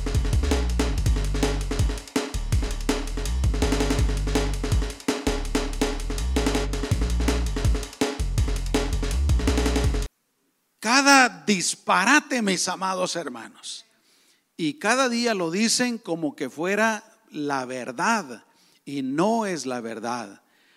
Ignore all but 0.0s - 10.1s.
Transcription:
Already playing: 808-style bass F1
0.06 snare
0.15 808-style bass F1, kick, ride
0.25 snare
0.33 808-style bass D2, kick, ride
0.43 snare
0.51 808-style bass A#1, snare, ride
0.70 ride
0.79 snare, ride
0.88 808-style bass F1
0.98 808-style bass F1, ride
1.06 808-style bass G1, kick, ride
1.16 snare
1.24 ride
1.34 snare
1.43 snare, ride
1.61 808-style bass F1, ride
1.71 snare
1.79 808-style bass G1, kick, ride
1.89 snare
1.98 ride
2.08 ride
2.16 snare, ride
2.34 808-style bass D1, ride
2.52 kick, ride
2.62 snare
2.71 ride
2.81 ride
2.89 snare, ride
3.07 808-style bass F1, ride
3.17 snare
3.25 808-style bass C2, ride
3.44 808-style bass G1, kick, ride
3.54 snare
3.62 808-style bass G1, snare, ride
3.72 snare, ride
3.80 snare, ride
3.90 snare, ride
3.99 808-style bass G1, kick, ride
4.09 snare
4.17 ride
4.27 snare
4.35 snare, ride
4.54 808-style bass F1, ride
4.64 snare
4.72 808-style bass G1, kick, ride
4.82 snare
4.90 ride
5.00 ride
5.08 snare, ride
5.27 808-style bass D1, snare, ride
5.45 ride
5.55 snare, ride
5.73 ride
5.81 snare, ride
6.00 808-style bass F1, ride
6.10 snare
6.18 808-style bass C2, ride
6.36 808-style bass G1, snare, ride
6.46 snare, ride
6.55 snare, ride
6.73 808-style bass F1, snare, ride
6.83 snare
6.91 808-style bass A#1, kick, ride
7.01 snare
7.10 ride
7.20 snare
7.28 snare, ride
7.46 808-style bass F1, ride
7.56 snare
7.65 808-style bass A#1, kick, ride
7.75 snare
7.83 ride
7.93 ride
8.01 snare, ride
8.19 808-style bass F1, ride
8.38 kick, ride
8.48 snare
8.56 ride
8.66 ride
8.74 snare, ride
8.93 808-style bass F1, ride
9.03 snare
9.11 808-style bass D2, ride
9.29 808-style bass A#1, kick, ride
9.39 snare
9.47 808-style bass A#1, snare, ride
9.58 snare, ride
9.66 snare, ride
9.76 snare, ride
9.84 808-style bass F1, kick, ride
9.94 snare
10.02 ride

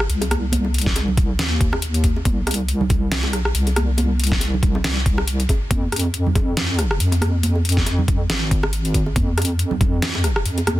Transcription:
0.00 cross-stick
0.10 wobble bass C2, closed hi-hat
0.21 closed hi-hat, high bongo
0.31 cross-stick, closed hi-hat, high conga
0.52 closed hi-hat, high conga
0.65 high bongo
0.74 closed hi-hat
0.78 closed hi-hat
0.82 closed hi-hat
0.86 kick, snare
0.96 closed hi-hat, high bongo
1.08 low conga
1.17 kick, closed hi-hat, low conga
1.39 wobble bass D#2, snare, closed hi-hat, high bongo
1.61 kick, closed hi-hat
1.73 cross-stick, high bongo
1.82 closed hi-hat
1.94 closed hi-hat
2.04 kick, closed hi-hat
2.16 high bongo
2.25 wobble bass C2, kick, closed hi-hat, high conga
2.47 cross-stick, closed hi-hat, high bongo
2.51 closed hi-hat
2.54 closed hi-hat
2.69 closed hi-hat
2.81 low conga
2.90 wobble bass C2, kick, closed hi-hat, high bongo, low conga
3.12 snare, closed hi-hat
3.23 high bongo
3.33 wobble bass B1, cross-stick, closed hi-hat
3.45 cross-stick
3.55 wobble bass C2, closed hi-hat
3.67 closed hi-hat, high bongo
3.76 cross-stick, closed hi-hat, high conga
3.97 closed hi-hat, high bongo, high conga
4.20 closed hi-hat
4.24 closed hi-hat
4.27 closed hi-hat
4.32 kick, snare
4.40 closed hi-hat, high bongo
4.54 low conga
4.63 kick, closed hi-hat, low conga
4.75 high bongo
4.84 wobble bass C2, snare, closed hi-hat
5.06 kick, closed hi-hat
5.18 cross-stick, high bongo
5.28 closed hi-hat
5.40 closed hi-hat
5.49 kick, closed hi-hat, high bongo
5.71 wobble bass F2, kick, closed hi-hat, high conga
5.92 cross-stick, closed hi-hat
5.96 closed hi-hat
6.00 closed hi-hat
6.04 high bongo
6.14 closed hi-hat
6.27 low conga
6.35 wobble bass F2, kick, closed hi-hat, high bongo, low conga
6.57 snare, closed hi-hat
6.79 cross-stick, closed hi-hat, high bongo
6.91 cross-stick
7.00 wobble bass F2, closed hi-hat
7.12 closed hi-hat, high bongo
7.21 cross-stick, closed hi-hat, high conga
7.43 closed hi-hat, high conga
7.56 high bongo
7.65 closed hi-hat
7.69 closed hi-hat
7.72 closed hi-hat
7.77 kick, snare
7.86 closed hi-hat, high bongo
7.99 low conga
8.08 kick, closed hi-hat, low conga
8.30 wobble bass G#1, snare, closed hi-hat, high bongo
8.51 kick, closed hi-hat
8.63 cross-stick, high bongo
8.73 closed hi-hat
8.85 closed hi-hat
8.94 kick, closed hi-hat
9.06 high bongo
9.16 wobble bass F2, kick, closed hi-hat, high conga
9.38 cross-stick, closed hi-hat, high bongo
9.42 closed hi-hat
9.45 closed hi-hat
9.59 closed hi-hat
9.71 low conga
9.81 wobble bass F2, kick, closed hi-hat, high bongo, low conga
10.02 snare, closed hi-hat
10.15 high bongo
10.24 cross-stick, closed hi-hat
10.36 cross-stick
10.45 wobble bass F2, closed hi-hat
10.58 closed hi-hat, high bongo
10.67 cross-stick, closed hi-hat, high conga

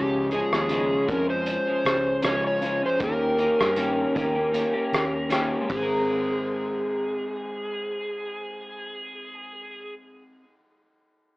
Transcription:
Already playing: fingered electric bass C#2, clean electric guitar C#3 F3 G#3 C#4, electric slide guitar G4
0.31 clean electric guitar C#3 F3 G#3 C#4, electric slide guitar G#4, closed hi-hat
0.52 fingered electric bass D#2, clean electric guitar G#3 C#4, cross-stick
0.56 clean electric guitar F3
0.69 clean electric guitar C#3 F3 G#3 C#4, closed hi-hat
1.08 fingered electric bass F2, clean electric guitar C#3 F3 G#3 C#4, electric slide guitar A#4, kick, closed hi-hat
1.29 clean electric guitar G#3 C#4, electric slide guitar C5
1.33 clean electric guitar F3
1.46 closed hi-hat
1.67 clean electric guitar F3 G#3 C#4
1.85 fingered electric bass C#2, cross-stick, closed hi-hat
2.22 clean electric guitar C#3 F3 G#3 C#4, electric slide guitar C#5, cross-stick, closed hi-hat
2.47 electric slide guitar C#5
2.61 clean electric guitar C#3 F3 G#3, closed hi-hat
2.65 clean electric guitar C#4
2.81 clean electric guitar F3 G#3 C#4
2.86 electric slide guitar C5
2.99 fingered electric bass D#2, clean electric guitar D#3 A#3 C#4 G4, kick, closed hi-hat
3.04 electric slide guitar A#4
3.37 clean electric guitar D#3 A#3 C#4 G4, closed hi-hat
3.59 fingered electric bass G2, clean electric guitar A#3 C#4 G4, cross-stick
3.76 clean electric guitar D#3 A#3 C#4 G4, closed hi-hat
4.14 fingered electric bass D#2, clean electric guitar D#3 A#3 C#4 G4, kick, closed hi-hat
4.35 clean electric guitar A#3 C#4 G4
4.51 clean electric guitar D#3 A#3 C#4 G4, closed hi-hat
4.73 clean electric guitar A#3 C#4 G4
4.93 fingered electric bass D#2, cross-stick, closed hi-hat
5.29 clean electric guitar D#3 A#3 C#4 G4, cross-stick, closed hi-hat
5.61 clean electric guitar G#3
5.70 fingered electric bass G#1, clean electric guitar C4, electric slide guitar G#4, kick, ride
5.83 clean electric guitar A#4

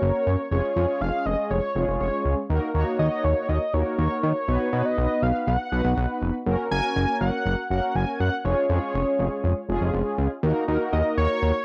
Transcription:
Already playing: analog polysynth A#3 C#4 F#4 A#4
0.02 analog synth bass F#1, analog synth lead C#5
0.27 analog synth bass F#2
0.51 analog synth bass F1, analog polysynth G#3 C#4 F4 G#4, analog synth lead C#5
0.76 analog synth bass F2, analog polysynth G#3 C#4 F4 G#4
1.01 analog synth bass F1, analog synth lead F5
1.26 analog synth bass F1, analog synth lead D#5
1.51 analog synth bass F1, analog synth lead C#5
1.75 analog synth bass F1, analog polysynth G#3 C#4 F4 G#4
1.88 analog synth bass F1
2.00 analog synth bass F1, analog synth lead C#5
2.25 analog synth bass C#2
2.50 analog synth bass D#2, analog polysynth A#3 D#4 F#4 A#4
2.74 analog synth bass D#2, analog polysynth A#3 D#4 F#4 C#5
2.99 analog synth bass D#2, analog synth lead D#5
3.24 analog synth bass D#2, analog synth lead C#5
3.49 analog synth bass D#2, analog synth lead D#5
3.74 analog synth bass D#2, analog polysynth A#3 D#4 F#4 A#4, analog synth lead C#5
3.98 analog synth bass D#2, analog synth lead C#5
4.23 analog synth bass D#3, analog synth lead C#5
4.48 analog synth bass B1, analog polysynth B3 D#4 F#4 B4
4.73 analog synth bass B2, analog polysynth B3 D#4 F#4 B4
4.85 analog synth lead D#5
4.98 analog synth bass B1
5.22 analog synth bass B1, analog synth lead F5
5.47 analog synth bass B1, analog synth lead F#5
5.72 analog synth bass B1, analog polysynth B3 D#4 F#4 B4
5.84 analog synth bass B1
5.97 analog synth bass B1
6.22 analog synth bass F1
6.46 analog synth bass F#1, analog polysynth A#3 C#4 F#4 A#4
6.71 analog synth bass F#1, analog polysynth A#3 C#4 F#4 A#4, analog synth lead G#5
6.96 analog synth bass F#1
7.21 analog synth bass F#1, analog synth lead F#5
7.46 analog synth bass F#1
7.70 analog synth bass F#1, analog polysynth A#3 C#4 F#4 A#4, analog synth lead F#5
7.95 analog synth bass F#1, analog synth lead G#5
8.20 analog synth bass F#2, analog synth lead F#5
8.45 analog synth bass F1, analog polysynth G#3 C#4 F4 G#4, analog synth lead C#5
8.70 analog synth bass F2, analog polysynth G#3 C#4 F4 G#4
8.94 analog synth bass F1
9.19 analog synth bass F1
9.44 analog synth bass F1
9.69 analog synth bass F1, analog polysynth G#3 C#4 F4 G#4
9.81 analog synth bass F1
9.94 analog synth bass F1
10.18 analog synth bass C#2
10.43 analog synth bass D#2, analog polysynth A#3 D#4 F#4 A#4
10.68 analog synth bass D#2, analog polysynth A#3 D#4 F#4 A#4
10.93 analog synth bass D#2, analog synth lead D#5
11.18 analog synth bass D#2, analog synth lead C#5
11.42 analog synth bass D#2

